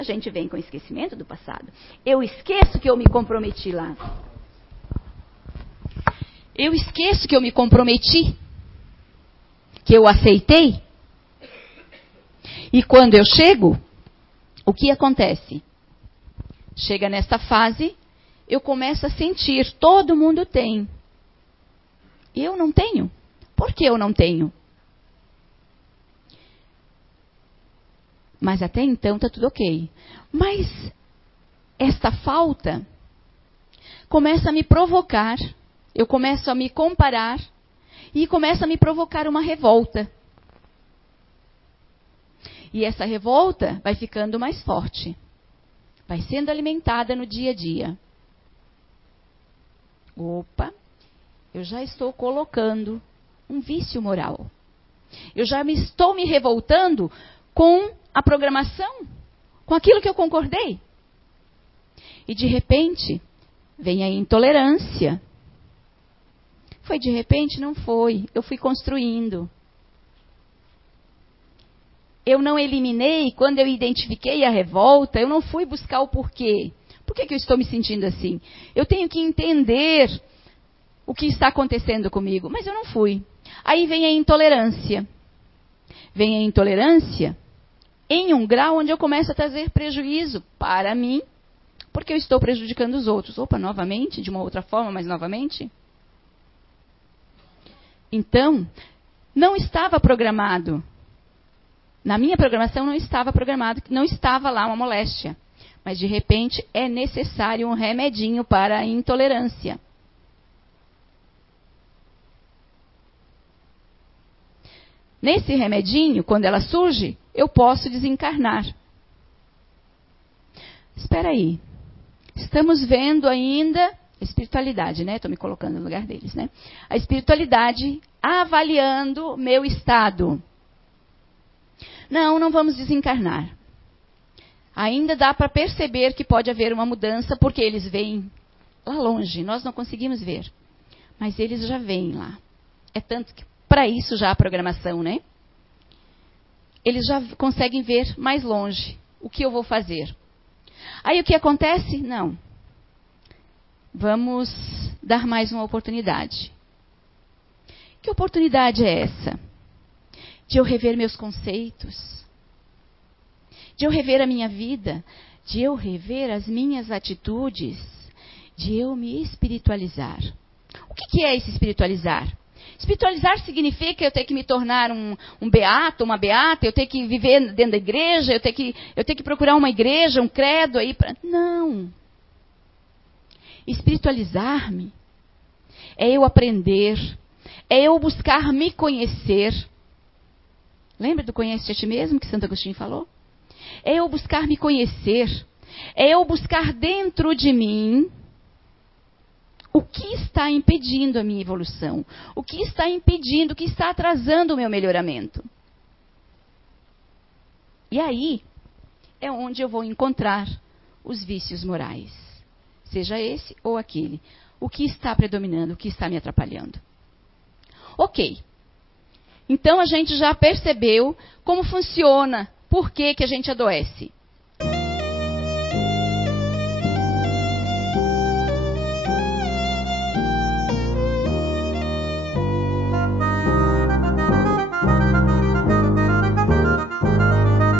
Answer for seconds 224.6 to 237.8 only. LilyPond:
<<
  \new Staff \with { instrumentName = "Violin" } { \time 4/4 \key ees \major \tempo 4 = 109 ees''16 f''8 ees''8. ees''8 f''4 d''8 ees''8 | f''16 g''8 f''8. f''8 g''4 d''8 ees''8 | g''16 aes''8 f''8. f''8 g''4 bes'8 c''8 | ees''8.~ ees''32 f''32 ees''4 b'4. r8 |
\key c \minor r1 | r1 | }
  \new Staff \with { instrumentName = "Bandoneon" } { \time 4/4 \key ees \major r1 | r1 | r1 | r2. <f' f''>8 <ees' ees''>8~ |
\key c \minor <ees' ees''>8. <g' g''>16 <f' f''>16 <ees' ees''>16 <g' g''>16 <aes' aes''>16 <g' g''>16 <f' f''>16 <ees' ees''>16 <g' g''>16 <f' f''>16 <ees' ees''>16 <g' g''>16 <f' f''>16 | <ees' ees''>16 <d' d''>16 <ees' ees''>16 <f' f''>16 <g' g''>16 <aes' aes''>16 <g' g''>16 <f' f''>16 <ees' ees''>16 <f' f''>16 <g' g''>16 <f' f''>16 <ees' ees''>16 <d' d''>16 <ees' ees''>16 <f' f''>16 | }
  \new Staff \with { instrumentName = "Grand piano" } { \clef bass \time 4/4 \key ees \major <ees, ees f bes f'>2 <aes,, aes, ees aes c' g'>2 | <g,, g, ees bes d' g'>2 <c, c ees g c' g'>2 | <c, c f aes c' g'>2 <bes,, bes, ees g bes g'>4 <bes,, bes, d bes c' f'>4 | <ees, ees g bes f'>2 <g,, g, d g b f'>2 |
\key c \minor <c, c ees g c' g'>4. <g,, g, ees g c' g'>8 r8 <c, c ees g c' g'>4. | <aes,, aes, ees aes bes aes'>4. <ees,, ees, ees aes bes aes'>8 r8 <aes,, aes, ees aes bes aes'>4. | }
  \new Staff \with { instrumentName = "Double bass" } { \clef bass \time 4/4 \key ees \major ees,2 aes,,2 | g,,2 c,2 | c,2 bes,,4 bes,,4 | ees,2 g,,2 |
\key c \minor c,4. g,,8 r8 c,4. | aes,,4. ees,8 r8 aes,,4. | }
>>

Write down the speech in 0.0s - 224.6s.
gente vem com esquecimento do passado. Eu esqueço que eu me comprometi lá. Eu esqueço que eu me comprometi. Que eu aceitei. E quando eu chego, o que acontece? Chega nesta fase, eu começo a sentir, todo mundo tem. Eu não tenho. Por que eu não tenho? Mas até então está tudo ok. Mas esta falta começa a me provocar, eu começo a me comparar e começa a me provocar uma revolta. E essa revolta vai ficando mais forte vai sendo alimentada no dia a dia. Opa, eu já estou colocando um vício moral. Eu já me estou me revoltando com a programação, com aquilo que eu concordei. E de repente, vem a intolerância. Foi de repente? Não foi. Eu fui construindo. Eu não eliminei, quando eu identifiquei a revolta, eu não fui buscar o porquê. Por que, que eu estou me sentindo assim? Eu tenho que entender o que está acontecendo comigo. Mas eu não fui. Aí vem a intolerância. Vem a intolerância em um grau onde eu começo a trazer prejuízo para mim, porque eu estou prejudicando os outros. Opa, novamente, de uma outra forma, mas novamente. Então, não estava programado. Na minha programação não estava programado, não estava lá uma moléstia. Mas de repente é necessário um remedinho para a intolerância. Nesse remedinho, quando ela surge, eu posso desencarnar. Espera aí. Estamos vendo ainda a espiritualidade, né? Estou me colocando no lugar deles, né? A espiritualidade avaliando meu estado. Não, não vamos desencarnar. Ainda dá para perceber que pode haver uma mudança, porque eles vêm lá longe, nós não conseguimos ver. Mas eles já vêm lá. É tanto que para isso já a programação, né? Eles já conseguem ver mais longe o que eu vou fazer. Aí o que acontece? Não. Vamos dar mais uma oportunidade. Que oportunidade é essa? De eu rever meus conceitos, de eu rever a minha vida, de eu rever as minhas atitudes, de eu me espiritualizar. O que é esse espiritualizar? Espiritualizar significa eu ter que me tornar um, um beato, uma beata, eu ter que viver dentro da igreja, eu ter que, eu ter que procurar uma igreja, um credo aí. Não. Espiritualizar-me é eu aprender, é eu buscar me conhecer. Lembra do conhece a ti mesmo que Santo Agostinho falou? É eu buscar me conhecer, é eu buscar dentro de mim o que está impedindo a minha evolução? O que está impedindo, o que está atrasando o meu melhoramento? E aí é onde eu vou encontrar os vícios morais, seja esse ou aquele. O que está predominando, o que está me atrapalhando? Ok. Então a gente já percebeu como funciona, por que, que a gente adoece.